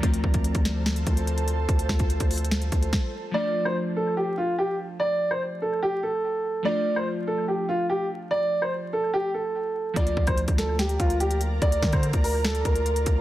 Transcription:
0.00 D2 F3 A3 C4 F4 A4 C5 A5, kick, closed hi-hat
0.06 F4
0.14 closed hi-hat
0.24 D2, kick
0.34 kick, closed hi-hat
0.44 closed hi-hat
0.55 D2, kick, closed hi-hat
0.65 snare, closed hi-hat
0.86 snare, closed hi-hat
0.96 closed hi-hat
1.07 D2, kick, closed hi-hat
1.17 closed hi-hat
1.27 closed hi-hat
1.38 closed hi-hat
1.48 closed hi-hat
1.69 D2, kick, closed hi-hat
1.79 closed hi-hat
1.89 D2, kick, snare
1.99 kick, closed hi-hat
2.10 closed hi-hat
2.20 D2, kick, closed hi-hat
2.31 closed hi-hat, open hi-hat
2.38 closed hi-hat
2.44 closed hi-hat
2.51 snare, closed hi-hat
2.62 closed hi-hat
2.72 D2, kick, closed hi-hat
2.82 closed hi-hat
2.93 kick, snare
3.31 F3 A3 D4 D5
3.37 F4
3.65 C5
3.96 A4
4.17 G4
4.38 F4
4.58 G4
5.00 D5
5.31 C5
5.62 A4
5.83 G4
6.03 A4
6.62 F3 A3 D4 D5
6.68 F4
6.96 C5
7.27 A4
7.48 G4
7.69 F4
7.90 G4
8.31 D5
8.62 C5
8.93 A4
9.14 G4
9.34 A4
9.94 D2 F3 A#3 D4 F4 A#4 D5 A#5, kick, closed hi-hat
9.99 F4
10.07 closed hi-hat
10.17 D2, kick
10.27 C5, kick, closed hi-hat
10.37 closed hi-hat
10.48 D2, kick, closed hi-hat
10.58 A4, snare, closed hi-hat
10.79 G4, snare, closed hi-hat
10.89 closed hi-hat
11.00 D2 F4, kick, closed hi-hat
11.10 closed hi-hat
11.20 G4, closed hi-hat
11.31 closed hi-hat
11.41 closed hi-hat
11.62 D2 D5, kick, closed hi-hat
11.72 closed hi-hat
11.82 D3, kick, snare
11.92 C5, kick, closed hi-hat
12.03 closed hi-hat
12.13 D2, kick, closed hi-hat
12.24 A#4, open hi-hat
12.45 A4, snare, closed hi-hat
12.55 closed hi-hat
12.65 D2 A#4, kick, closed hi-hat
12.76 closed hi-hat
12.86 closed hi-hat
12.96 closed hi-hat
13.06 D2, kick, closed hi-hat

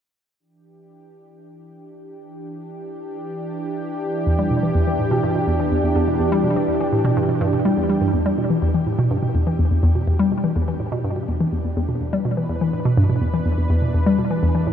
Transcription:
0.40 E3 D4 G4
4.27 E2
4.39 G3
4.51 B2
4.63 E3
4.75 E2
4.87 E3
4.99 A2
5.11 B2
5.23 G2
5.35 B2
5.48 E2
5.60 E3
5.72 E2
5.84 E2
5.96 E2
6.08 B2
6.20 E2
6.32 G3
6.44 B2
6.56 E3
6.68 E2
6.80 E3
6.93 A2
7.05 B2
7.17 G2
7.29 B2
7.41 G2
7.53 B2
7.65 G3
7.77 E2
7.89 G3
8.01 G2
8.14 E2 E3 D4 G4
8.26 G3
8.38 B2
8.50 E3
8.62 E2
8.74 E3
8.86 A2
8.99 B2
9.11 G2
9.23 B2
9.35 E2
9.47 E3
9.59 E2
9.71 E2
9.83 E2
9.95 B2
10.07 E2
10.19 G3
10.32 B2
10.44 E3
10.56 E2
10.68 E3
10.80 A2
10.92 B2
11.04 G2
11.16 B2
11.28 E2
11.41 E3
11.53 E2
11.65 E2
11.77 E2
11.89 B2
12.01 E2 B4
12.13 G3
12.25 B2
12.37 E3
12.49 E2
12.61 E3
12.73 A2
12.85 B2
12.97 G2
13.10 B2
13.22 E2
13.34 E3
13.46 E2
13.58 E2
13.70 E2
13.82 B2
13.94 E2
14.06 G3
14.19 B2
14.31 E3
14.43 E2
14.55 E3
14.67 A2

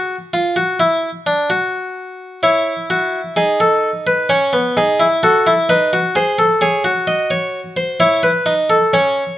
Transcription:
Already playing: F#4
0.34 F4
0.56 F#4
0.80 E4
1.27 D4
1.50 F#4
2.43 E4 C#5
2.90 F#4
3.36 D#4 G#4
3.60 A4
4.07 B4
4.29 C#4 C#5
4.53 B3
4.77 D#4 G#4
5.00 E4
5.23 F#4 A4
5.47 E4
5.69 D#4 B4
5.93 F#4
6.16 G#4 C5
6.39 A4
6.61 G#4 C#5
6.84 F#4
7.07 D#5
7.31 C#5
7.77 C5
8.00 E4 C#5
8.23 B4
8.46 D#4
8.70 A4
8.93 C#4 C#5

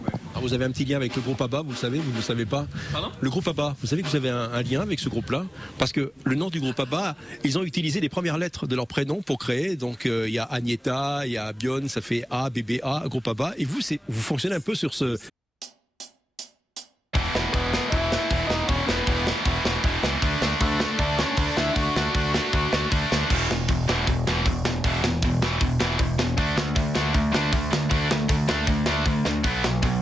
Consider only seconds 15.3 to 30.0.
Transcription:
15.62 closed hi-hat
16.00 closed hi-hat
16.39 closed hi-hat
16.76 closed hi-hat
17.14 E1 E2 B2 E3, kick, open hi-hat
17.34 E1 E2 B2 E3, snare
17.53 E1 E2 B2 E3 B3 B4, kick, open hi-hat
17.72 E2 B2 E3, snare
17.90 E1 E2 B2 E3 E4 E5, kick, open hi-hat
18.11 E2 B2 E3, snare
18.31 E1 E2 B2 E3, kick, open hi-hat
18.47 E1 E2 B2 D#4 D#5, snare
18.51 E3
18.68 E1 E2 B2 E3 C#4 C#5, kick, open hi-hat
18.87 E1 E2 B2 E3 B3 B4, snare
19.07 E1 E2 B2 E3, kick, open hi-hat
19.27 E2 B2 E3, snare
19.45 E1 E2 B2 E3, kick, open hi-hat
19.64 E1 E2 B2 E3, snare
19.84 E1 E2 B2 E3, kick, open hi-hat
20.03 C#2 E2 B2 E3, snare
20.22 D2 D3 A3 D4, kick, open hi-hat
20.41 D2 D3 A3 D4, snare
20.61 D2 D3 A3 D4 A4, kick, open hi-hat
20.79 D3 A3 D4, snare
20.98 D2 D3 A3 D4 D5, kick, open hi-hat
21.18 D3 A3 C#4 D4 C#5, snare
21.37 D2 D3 A3 D4 D5, kick, open hi-hat
21.57 D2 D3 A3 D4 E4 E5, snare
21.75 D2 D3 A3 D4 F#4 F#5, kick, open hi-hat
21.95 D2 D3 A3 D4, snare
22.13 D2 D3 A3 D4, kick, open hi-hat
22.33 D3 A3 D4, snare
22.52 D2 D3 A3 D4, kick, open hi-hat
22.72 D2 D3 A3 D4, snare
22.90 D2 D3 A3 D4, kick, open hi-hat
23.10 D2 D3 A3 D4, snare
23.29 E1 E2 B2 E3, kick, crash
23.50 E1 E2 B2, snare
23.68 E1 E2 B2, kick, open hi-hat
23.88 E1 E2 B2 E3, snare
24.07 E1 E2 B2, kick, open hi-hat
24.27 E1 E2 B2 E3, snare
24.46 E1 E2 B2, kick, open hi-hat
24.64 E1 E2 B2, snare
24.84 E1 E2 B2 E3, kick, open hi-hat
25.03 E1 E2 B2, snare
25.22 E1 E2 B2, kick, open hi-hat
25.41 E1 E2 B2 E3, snare
25.61 E1 E2 B2, kick, open hi-hat
25.80 E1 E2 B2 E3, snare
25.99 E1 E2 B2, kick, open hi-hat
26.18 E1 E2 B2, snare
26.37 D2 D3 A3 D4, kick, open hi-hat
26.56 D2 D3 A3, snare
26.75 D2 D3 A3, kick, open hi-hat
26.95 D2 D3 A3 D4, snare
27.14 D2 D3 A3, kick, open hi-hat
27.32 D2 D3 A3 D4, snare
27.52 D2 D3 A3, kick, open hi-hat
27.71 D2 D3 A3, snare
27.90 D2 D3 A3 D4, kick, open hi-hat
28.10 D2 D3 A3, snare
28.28 D2 D3 A3, kick, open hi-hat
28.48 D2 D3 A3 D4, snare
28.67 D2 D3 A3, kick, open hi-hat
28.86 D2 D3 A3 D4, snare
29.06 D2 D3 A3, kick, open hi-hat
29.25 D2 D3 A3, snare
29.43 B1 B2 F#3 B3, kick, open hi-hat
29.64 B1 B2 F#3, snare
29.82 B1 B2 F#3, kick, open hi-hat

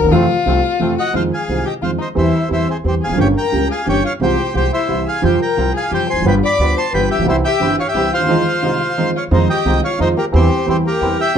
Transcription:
Already playing: A#4
0.00 D2 D#2
0.06 E2
0.11 F2 C3 F3 A3 C4 F4
0.46 C2 C3 F3 A3 C4 F4
0.79 F2 C3 F3 A3 C4 F4
0.98 F#4 D#5 F#5
1.13 F2 D#3 F3 G#3 C4 F4 C5 F5
1.32 G#4 F5 G#5
1.48 C2 C3 D#3 G#3 C4 F4
1.65 G4 D#5 G5
1.82 F2 D#3 F3 G#3 C4 F4 C5 F5
1.99 D#4 C5 D#5
2.15 E2 E3 G3 C4 E4 G4 C5 E5
2.49 E2 E3 G3 C4 E4 G4 E5
2.53 C5
2.68 C4 G#4 C5
2.83 E2 E3 G3 C4 G4
2.88 G4 C5
3.02 E2 G#4 F5 G#5
3.06 E1 F1 F2
3.13 F#1 F#2 C#3
3.17 G1 G2 G3 A#3 G4 C#5 G5
3.35 A#4 G5 A#5
3.52 C#2 C#3 G3 A#3 G4
3.70 G#4 F5 G#5
3.86 G1 G2 C#3 G3 A#3 G4 C#5 G5
4.04 F4 C#5 F5
4.20 C2 C3 F3 G#3 F4 G4 C5 G5
4.54 C2 C3 F3 G#3 F4 G4 C5 G5
4.72 E4 C5 E5
4.88 C2 C3 E3 G3 E4
5.06 G#4 F5 G#5
5.22 F2 C3 F3 G3 C4 F4 G4 C5 G5
5.41 A#4 G5 A#5
5.57 C2 C3 F3 G3 C4 F4
5.74 G#4 F5 G#5
5.91 F2 C3 F3 G3 C4 F4 G4 C5 G5
6.09 E1 E2 C5 G#5 C6
6.16 F1 F2
6.21 F#1 G1 F#2
6.25 G1 G2 D3 G3 B3 F4 B4 G5 B5
6.43 D5 B5 D6
6.59 D2 D3 G3 B3 F4
6.76 C5 A5 C6
6.93 G1 G2 D3 G3 B3 F4 B4 G5 B5
7.11 A1 G4 E5 G5
7.18 A#1 B1
7.23 B1 C2 C3 E3 G3 C4 G4
7.27 C2 G3 C4 E4 C5 E5
7.44 G4 E5 G5
7.60 G1 G2 E3 G3 C4 E4 G4
7.79 F4 C#5 F5
7.87 G4 E5 G5
7.94 C2 C3 E3 G3 C4 E4 G4
8.12 D2 F4 C5 F5
8.20 D#2
8.24 E2
8.28 F2 D#3 F3 G#3 C4 D#4 F4
8.62 C2 C3 D#3 G#3 C4 D#4 F4
8.97 F2 D#3 F3 G#3 C4 D#4 F4
9.16 F4 C#5 F5
9.31 F2 D#3 F3 G#3 C4 D#4 F4 C5 D#5
9.50 G4 D#5 G5
9.65 C2 C3 D#3 G#3 C4 D#4 F4
9.85 F4 C#5 F5
9.99 F2 D#3 F3 G#3 C4 D#4 F4 C5 D#5
10.17 A#3 G4 A#4
10.32 E2 E3 G3 C4 E4 G4 C5
10.66 E2 E3 G3 C4 E4 G4
10.70 G4 C5
10.84 A#3 G4 A#4
11.01 E2 E3 G3 C4 E4 G4
11.17 G4 E5 G5
11.35 A#3

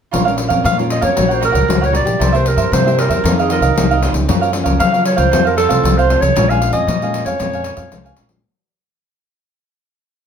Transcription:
0.11 A#1 A#2 A#3 C#4 F4 A#4 C#5 F5, pandeiro
0.25 A#3 C#4 F4 A#4 C#5 F5, pandeiro
0.37 muted cavaquinho stroke, pandeiro
0.48 F2 A#4 C#5 F5, pandeiro
0.64 F2 A#2 F4 A#4 C#5 F5, pandeiro
0.77 A#3 C#4 F4 A#4 C#5 F5, pandeiro
0.90 D#5, pandeiro
1.01 F2 A#4 C#5 F5, pandeiro
1.15 A#1 A#2 A#3 C#4 F#4 A#4 C#5 F#5, pandeiro
1.28 A#4 C#5 F#5, pandeiro
1.33 C5
1.40 F#4 A#4 C#5 F#5, pandeiro
1.52 C#2 A#4 C#5 F#5, pandeiro
1.68 C#2 A#2 A#3 C#4 F#4, pandeiro
1.81 A#4 C#5 F#5, pandeiro
1.92 A#3 C#4 F#4 A#4 C#5 D5 F#5, pandeiro
2.04 A#1 A#3 E4 G4, muted cavaquinho stroke, pandeiro
2.19 C2 C3 E4 A#4 C5 E5, pandeiro
2.32 A#3 E4 G4 A#4 C5 E5, pandeiro
2.45 A#4, muted cavaquinho stroke, pandeiro
2.56 G2 A#4 C5 E5, pandeiro
2.72 G2 C3 E4 A#4 C5 E5, pandeiro
2.85 A#3 E4 G4 A#4 C5 E5, pandeiro
2.99 A#4, pandeiro
3.08 E2 A#4 C5 E5, pandeiro
3.24 F2 D#3 A#3 C4 F4 A#4 D#5 F5, pandeiro
3.34 A#4
3.39 G#4 A#4 D#5 F5, pandeiro
3.50 F4 A#4 D#5 F5, pandeiro
3.60 C2 A#4 D#5 F5, pandeiro
3.76 C2 C3 D#3 A#3 C4, pandeiro
3.91 A#4 D#5 F5, pandeiro
4.01 D#3 A#3 C4 F4 A#4 D#5 F5, pandeiro
4.13 C#2, muted cavaquinho stroke, pandeiro
4.28 F#2 F3 A#3 C#4 F#4 A#4 C#5 F5, pandeiro
4.41 A#4 C#5 F5, pandeiro
4.52 F3 A#3 C#4, muted cavaquinho stroke, pandeiro
4.64 C#2 A#4 C#5 F5, pandeiro
4.79 C#3 F#3 F#4 A#4 C#5 F5, pandeiro
4.92 F3 A#3 C#4 A#4 C#5 F5, pandeiro
5.05 C#5, pandeiro
5.16 C#2 A#4 C5 C#5 F5, pandeiro
5.31 F2 F3 A3 C4 F4 A4 C5 F5, pandeiro
5.45 A4 A#4 C5 F5, pandeiro
5.57 F4 A4 C5 F5, pandeiro
5.69 C2 F3 A3 C4 A4 C5 F5, pandeiro
5.83 C2 C3, pandeiro
5.97 A4 C5 F5, pandeiro
6.09 F3 A3 C4 F4 A4 C5 F5, pandeiro
6.20 C2 C#5, muted cavaquinho stroke, pandeiro
6.36 A#1 A#2 F3 G#3 C#4 A#4 C#5 F5 G#5, pandeiro
6.49 F3 G#3 C#4 C#5 F5 G#5, pandeiro
6.61 muted cavaquinho stroke, pandeiro
6.72 F2 C#5 D#5 F5 G#5, pandeiro
6.87 F2 A#2 A#4 C#5 F5 G#5, pandeiro
7.01 F3 G#3 C#4 C#5 F5 G#5, pandeiro
7.14 pandeiro
7.24 F2 C#5 F5 G#5, pandeiro
7.39 F2 A#2 F3 G#3 C#4 A#4 C#5 F5 G#5, pandeiro
7.53 C#5 F5 G#5, pandeiro
7.64 A#4 C#5 F5 G#5, pandeiro
7.76 F2 C#5 F5, pandeiro
7.91 C2 F2 F3 G#3 C#4, pandeiro
8.05 C#5 F5 G#5, pandeiro
8.16 A#1 F3 G#3 C#4 A#4 C#5 F5 G#5, pandeiro
8.28 F3 G#3 C#4, muted cavaquinho stroke, pandeiro

